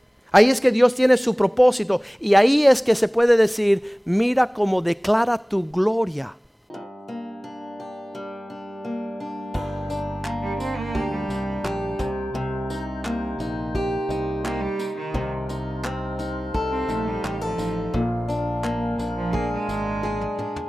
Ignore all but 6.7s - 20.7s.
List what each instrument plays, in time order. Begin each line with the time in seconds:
Already playing: steel-string acoustic guitar F3 C4 D#4 A4
6.74 steel-string acoustic guitar G2
7.08 steel-string acoustic guitar A#3
7.44 steel-string acoustic guitar D4
7.80 steel-string acoustic guitar G4
8.15 steel-string acoustic guitar G3
8.50 steel-string acoustic guitar D4
8.85 steel-string acoustic guitar A#3
9.20 steel-string acoustic guitar D4
9.54 fingered electric bass G1, steel-string acoustic guitar G2, flute section D5 G5 A#5 G6, kick, crash
9.90 steel-string acoustic guitar D4, tambourine
10.25 steel-string acoustic guitar A#3, clap
10.42 cello G3
10.58 cello C4, steel-string acoustic guitar D4, tambourine
10.77 cello A#3
10.95 fingered electric bass D2, steel-string acoustic guitar G4, kick
11.12 cello G3
11.29 fingered electric bass C2, steel-string acoustic guitar D4, tambourine
11.64 fingered electric bass A#1, steel-string acoustic guitar G4, clap
11.99 fingered electric bass C2, steel-string acoustic guitar C3, flute section D#5 A#5 C6, kick, tambourine
12.34 fingered electric bass C2, steel-string acoustic guitar C3
12.70 steel-string acoustic guitar D#4, tambourine
13.05 steel-string acoustic guitar A#3, clap
13.39 fingered electric bass A#1, steel-string acoustic guitar D#4, tambourine
13.75 steel-string acoustic guitar G4, kick
14.09 fingered electric bass C2, steel-string acoustic guitar D#4, tambourine
14.44 cello A#3, steel-string acoustic guitar G4, clap
14.61 cello G3
14.79 steel-string acoustic guitar D#4, tambourine
14.96 cello D#3
15.14 fingered electric bass C2, steel-string acoustic guitar C3, flute section F5 A5 C6 F6, kick
15.49 steel-string acoustic guitar D#4, tambourine
15.84 steel-string acoustic guitar C4, clap
16.19 steel-string acoustic guitar D#4, tambourine
16.54 fingered electric bass C2, steel-string acoustic guitar A4, kick
16.71 cello C4
16.88 fingered electric bass A#1, cello A3, steel-string acoustic guitar D#4, tambourine
17.07 cello G3
17.24 fingered electric bass A1, steel-string acoustic guitar G4, clap
17.41 cello F3, steel-string acoustic guitar A4
17.58 fingered electric bass A1, steel-string acoustic guitar D#4, tambourine
17.94 fingered electric bass A#1, steel-string acoustic guitar A#2, flute section D5 G#5 A#5 F6, kick
18.28 steel-string acoustic guitar D4, tambourine
18.64 steel-string acoustic guitar A#3, clap
18.98 fingered electric bass A#1, steel-string acoustic guitar D4, tambourine
19.17 cello F3
19.33 cello A#3, steel-string acoustic guitar G#4, kick
19.52 cello G#3
19.68 fingered electric bass G#1, steel-string acoustic guitar D4, tambourine
20.03 steel-string acoustic guitar G#4, snare
20.21 high tom
20.39 steel-string acoustic guitar D4, mid tom
20.56 floor tom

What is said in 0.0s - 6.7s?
Ahí es que Dios tiene su propósito y ahí es que se puede decir, mira cómo declara tu gloria